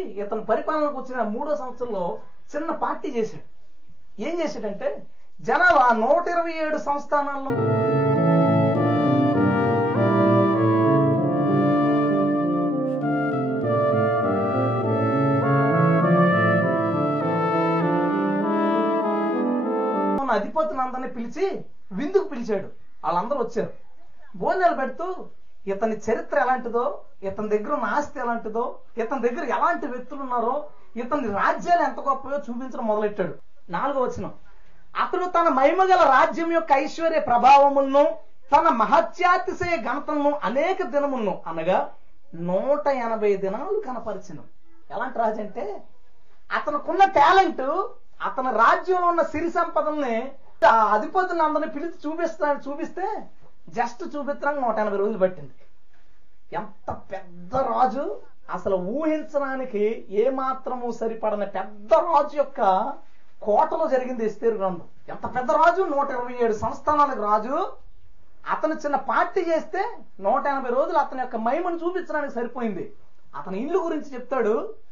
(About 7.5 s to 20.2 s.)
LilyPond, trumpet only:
\new Staff \with { instrumentName = "Trumpet" } { \time 3/4 \key d \minor \tempo 4 = 100 e''4 e''4 d''4 | bes'4 d''4 cis''4 | d''2~ d''8 r8 | f''8 e''8 d''8 f''8 e''4 |
e''4 f''8 e''8 d''8 e''8 | e''4 a'4 d'4 | e'4 gis'8 r8 a'4 | }